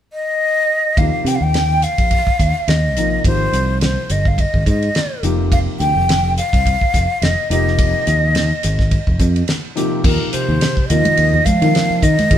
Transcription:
0.13 1.00 D#5 medium
0.97 1.09 D#2 medium
0.97 1.86 C3 soft
0.97 1.86 F3 soft
0.97 1.86 A#3 soft
0.97 1.86 D#4 soft
0.97 1.86 G4 medium
0.97 1.29 F5 medium
0.97 kick medium
0.97 ride medium
1.24 1.37 C3 medium
1.24 1.37 G5 medium
1.24 snare soft
1.24 hi-hat pedal medium
1.24 ride soft
1.35 1.44 F5 medium
1.41 1.84 D#2 medium
1.41 1.85 G5 medium
1.54 snare medium
1.54 ride medium
1.82 2.70 F5 medium
1.82 hi-hat pedal medium
1.82 ride soft
1.98 2.20 A#1 medium
1.98 kick medium
1.98 ride medium
2.11 kick medium
2.11 ride medium
2.27 kick medium
2.39 2.51 D#2 medium
2.39 kick medium
2.39 hi-hat pedal medium
2.39 ride soft
2.68 2.96 D#2 medium
2.68 3.25 D#5 medium
2.68 snare medium
2.68 ride medium
2.96 3.18 A#1 medium
2.96 3.19 C3 medium
2.96 3.19 F3 medium
2.96 3.20 A#3 medium
2.96 3.20 D#4 medium
2.96 3.20 A#4 medium
2.96 hi-hat pedal medium
2.96 ride soft
3.24 3.46 G#1 medium
3.24 4.13 C3 medium
3.24 4.14 F3 medium
3.24 4.13 A#3 soft
3.24 4.14 D#4 soft
3.24 4.14 G4 medium
3.24 3.78 C5 medium
3.24 kick medium
3.24 ride medium
3.53 3.96 C2 medium
3.53 hi-hat pedal medium
3.53 ride soft
3.81 4.13 C5 medium
3.81 snare medium
3.81 ride medium
4.09 4.43 G1 medium
4.09 4.29 D#5 medium
4.09 hi-hat pedal medium
4.09 ride soft
4.25 4.42 F5 medium
4.25 kick medium
4.38 4.68 D#5 medium
4.38 kick medium
4.38 ride medium
4.54 4.63 G#1 medium
4.54 kick medium
4.66 4.88 G#2 medium
4.66 5.22 D#5 medium
4.66 kick medium
4.66 hi-hat pedal medium
4.66 ride soft
4.82 ride soft
4.95 snare medium
4.95 ride medium
5.23 5.66 F1 medium
5.23 6.15 C3 medium
5.23 6.15 F3 medium
5.23 6.15 A#3 medium
5.23 6.15 D#4 medium
5.23 6.15 G4 medium
5.23 hi-hat pedal medium
5.23 ride soft
5.52 5.59 F5 medium
5.52 kick medium
5.52 ride medium
5.80 5.92 D2 medium
5.80 6.33 G5 medium
5.80 hi-hat pedal medium
5.80 ride soft
5.96 6.39 F1 medium
6.09 snare loud
6.09 ride medium
6.37 7.25 F5 medium
6.37 hi-hat pedal medium
6.37 ride medium
6.53 6.74 C2 medium
6.53 kick medium
6.53 ride medium
6.66 kick medium
6.66 ride medium
6.81 kick medium
6.94 7.06 F1 medium
6.94 kick medium
6.94 snare soft
6.94 hi-hat pedal medium
6.94 ride medium
7.22 7.34 F1 medium
7.22 7.51 D#5 medium
7.22 snare medium
7.22 ride medium
7.50 7.93 F1 medium
7.50 8.42 C3 medium
7.50 8.41 F3 medium
7.50 8.42 A#3 medium
7.50 8.42 D#4 medium
7.50 8.42 G4 medium
7.50 9.45 D#5 medium
7.50 hi-hat pedal medium
7.50 ride medium
7.68 snare soft
7.79 kick loud
7.79 ride medium
8.07 8.50 D#2 medium
8.07 hi-hat pedal medium
8.07 ride medium
8.35 snare loud
8.35 ride medium
8.63 8.97 G#1 medium
8.63 snare soft
8.63 hi-hat pedal medium
8.63 ride medium
8.79 kick medium
8.79 snare soft
8.91 kick medium
8.91 ride medium
9.07 9.17 F1 medium
9.07 kick medium
9.19 9.41 F2 medium
9.19 kick medium
9.19 hi-hat pedal medium
9.19 ride soft
9.36 ride soft
9.48 snare medium
9.48 ride medium
9.75 9.99 C3 medium
9.75 9.99 F3 medium
9.75 9.99 A#3 medium
9.75 9.99 D#4 medium
9.75 9.99 G4 medium
9.75 hi-hat pedal medium
9.75 ride soft
10.04 10.17 D#2 medium
10.04 10.31 A#2 medium
10.04 10.71 C3 medium
10.04 10.71 F3 soft
10.04 10.71 A#3 medium
10.04 10.72 D#4 medium
10.04 10.31 A#4 medium
10.04 kick loud
10.04 crash medium
10.32 10.86 C3 medium
10.32 10.86 C5 medium
10.32 muted fretless electric bass stroke soft
10.32 hi-hat pedal medium
10.32 ride medium
10.49 10.58 D#2 medium
10.61 snare loud
10.61 ride medium
10.77 muted fretless electric bass stroke soft
10.77 kick medium
10.88 11.02 D#2 medium
10.88 11.45 C3 medium
10.88 11.47 D#3 medium
10.88 11.45 F3 medium
10.88 11.45 A#3 medium
10.88 11.45 D#4 medium
10.88 11.45 F4 medium
10.88 11.47 D#5 medium
10.88 hi-hat pedal medium
10.88 ride medium
10.88 low conga medium
11.05 ride medium
11.05 high conga medium
11.17 11.39 D#2 medium
11.17 ride medium
11.34 low conga medium
11.45 12.04 F3 medium
11.45 12.05 F5 loud
11.45 kick medium
11.45 hi-hat pedal medium
11.45 ride medium
11.45 high conga medium
11.62 12.17 C3 medium
11.62 11.71 D#3 medium
11.62 12.17 F3 medium
11.62 12.17 A#3 medium
11.62 12.17 D#4 medium
11.62 12.17 A#4 medium
11.62 ride medium
11.75 snare medium
11.75 ride medium
11.90 muted fretless electric bass stroke soft
12.03 12.15 D#3 medium
12.03 12.37 D#3 medium
12.03 12.37 D#5 medium
12.03 kick medium
12.03 hi-hat pedal medium
12.03 ride medium
12.18 muted fretless electric bass stroke soft
12.18 snare soft
12.18 ride medium
12.18 high conga medium
12.31 12.37 G#1 loud
12.31 12.37 C3 medium
12.31 12.37 F3 medium
12.31 12.37 A#3 medium
12.31 12.37 D#4 medium
12.31 12.37 G#4 medium
12.31 kick loud
12.31 ride medium

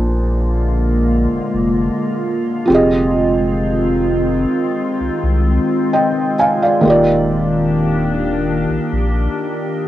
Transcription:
0.00 1.27 A#1 loud
0.00 2.63 A#2 medium
0.00 2.67 D3 medium
0.00 6.81 G#3 medium
0.00 2.64 A#3 medium
0.00 2.66 A#3 medium
0.00 2.66 D4 medium
0.00 6.81 F4 medium
0.00 2.67 G#4 medium
0.00 2.68 C5 medium
1.31 1.40 F1 soft
1.54 1.89 F1 medium
2.65 6.33 F3 medium
2.65 6.34 C4 medium
2.70 4.45 F1 loud
2.70 9.87 D#3 medium
2.70 6.81 C4 medium
2.70 6.35 G4 medium
2.70 6.36 G#4 medium
2.74 5.91 D#5 medium
5.00 5.10 C2 soft
5.23 5.58 C2 loud
5.93 6.37 D#5 medium
5.93 6.37 G5 medium
6.39 6.61 F5 medium
6.39 6.61 G#5 medium
6.63 6.89 D5 medium
6.63 7.06 F5 medium
6.81 9.87 D#3 medium
6.81 9.87 A#3 medium
6.81 9.87 D4 medium
6.81 9.87 G4 medium
6.85 8.66 D#1 loud
6.85 9.87 F4 medium
6.85 9.87 G4 medium
6.90 9.87 D5 medium
8.70 8.79 A#1 soft
8.93 9.28 A#1 medium

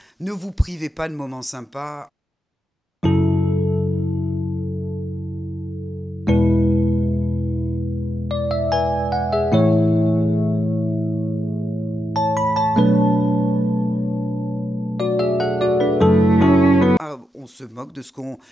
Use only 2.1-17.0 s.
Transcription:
3.03 6.24 F#2 soft
3.03 6.24 C#3 soft
3.03 6.24 F#3 soft
3.03 6.24 E4 soft
3.03 6.25 A4 medium
6.27 9.48 E2 soft
6.27 9.48 B2 soft
6.27 9.48 G#3 soft
6.27 9.49 E4 soft
6.27 8.68 B4 soft
8.31 8.50 D5 soft
8.51 8.70 E5 soft
8.72 9.11 B4 soft
8.72 9.49 G#5 soft
9.12 9.31 F#5 soft
9.33 9.71 G#4 soft
9.33 9.71 E5 soft
9.52 12.73 A2 soft
9.52 12.73 E3 soft
9.52 12.72 A3 soft
9.52 12.73 E4 soft
9.52 11.92 C#5 medium
12.16 12.36 C#5 soft
12.16 12.35 A5 soft
12.37 12.56 B5 soft
12.56 12.95 C#5 soft
12.56 12.95 A5 soft
12.76 15.97 B2 soft
12.76 15.97 F#3 soft
12.76 15.97 A3 soft
12.76 14.76 D4 soft
12.76 14.76 B4 medium
15.00 15.19 F#4 soft
15.00 15.19 D5 soft
15.19 15.39 G#4 soft
15.19 15.39 E5 soft
15.40 15.60 A4 soft
15.40 15.59 F#5 soft
15.61 15.80 F#4 soft
15.61 15.80 D5 soft
15.80 16.19 D4 soft
15.80 16.19 B4 soft
16.01 16.97 F#2 soft
16.01 16.97 C#3 soft
16.01 16.39 F#3 medium
16.01 16.42 A3 medium
16.01 16.40 E4 medium
16.01 16.40 A4 medium
16.41 16.80 F#3 medium
16.41 16.82 C#4 medium
16.41 16.80 E4 soft
16.41 16.80 A4 medium
16.81 16.97 F#3 medium
16.81 16.97 B3 medium
16.81 16.97 E4 soft
16.81 16.97 B4 medium

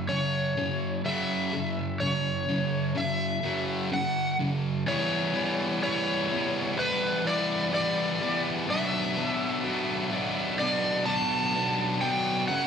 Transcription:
0.00 0.13 E5 loud
0.09 0.53 F#2 medium
0.09 0.53 C#3 medium
0.09 1.08 C#5 medium
0.57 1.01 F#2 medium
0.57 1.01 C#3 medium
1.05 1.50 F#2 medium
1.05 1.51 C#3 loud
1.05 1.51 F#3 loud
1.05 2.04 E5 medium
1.53 1.96 F#2 medium
1.53 1.96 C#3 medium
2.00 2.44 F#2 medium
2.00 2.44 C#3 medium
2.00 2.99 C#5 medium
2.49 2.92 F#2 medium
2.49 2.92 C#3 medium
2.95 3.39 F#2 medium
2.95 3.39 C#3 medium
2.95 3.93 E5 medium
3.43 3.89 F#2 medium
3.43 3.89 C#3 medium
3.43 3.90 F#3 loud
3.92 4.35 F#2 medium
3.92 4.35 C#3 loud
3.92 4.37 F#5 medium
4.39 4.83 F#2 medium
4.39 4.83 C#3 medium
4.86 5.33 E3 loud
4.86 5.33 G3 medium
4.86 5.34 B3 medium
4.86 5.34 E4 loud
4.86 5.82 C#5 medium
5.34 5.80 E3 medium
5.34 5.81 G3 medium
5.34 5.82 B3 loud
5.34 5.82 E4 loud
5.82 6.28 E3 medium
5.82 6.28 G3 medium
5.82 6.30 B3 medium
5.82 6.30 E4 medium
5.82 6.75 C#5 medium
6.29 6.75 E3 medium
6.29 6.76 G3 medium
6.29 6.76 B3 medium
6.29 6.77 E4 medium
6.76 7.23 E3 medium
6.76 7.24 G3 loud
6.76 7.24 B3 loud
6.76 7.25 E4 loud
6.76 7.28 B4 loud
7.24 7.71 E3 medium
7.24 7.71 G3 medium
7.24 7.72 B3 loud
7.24 7.73 E4 medium
7.24 7.73 D5 medium
7.72 8.20 E3 medium
7.72 8.20 G3 medium
7.72 8.21 B3 medium
7.72 8.21 E4 loud
7.72 8.42 D5 loud
8.21 8.66 E3 medium
8.21 8.66 G3 loud
8.21 8.67 B3 loud
8.21 8.67 E4 loud
8.67 9.15 B2 medium
8.67 9.16 F#3 loud
8.67 9.16 B3 loud
8.67 9.17 D4 loud
8.67 10.66 E5 loud
9.16 9.63 B2 medium
9.16 9.64 F#3 loud
9.16 9.64 B3 medium
9.16 9.64 D4 loud
9.64 10.10 B2 medium
9.64 10.12 F#3 medium
9.64 10.11 B3 loud
9.64 10.12 D4 medium
10.11 10.58 B2 medium
10.11 10.59 F#3 medium
10.11 10.59 B3 medium
10.11 10.59 D4 loud
10.59 11.05 B2 loud
10.59 11.06 F#3 loud
10.59 11.06 B3 loud
10.59 11.07 D4 loud
10.59 11.09 D5 loud
11.06 11.53 B2 loud
11.06 11.54 F#3 medium
11.06 11.54 B3 loud
11.06 11.54 D4 loud
11.06 12.01 A5 loud
11.54 11.99 B2 medium
11.54 12.01 F#3 loud
11.54 12.00 B3 loud
11.54 12.01 D4 loud
12.00 12.46 B2 medium
12.00 12.50 F#3 loud
12.00 12.47 B3 loud
12.00 12.47 D4 loud
12.00 12.48 G5 medium
12.48 12.66 F#2 loud
12.48 12.66 C#3 loud
12.48 12.66 F#3 loud
12.48 12.66 A#3 loud
12.48 12.66 C#4 loud
12.48 12.66 F#5 loud

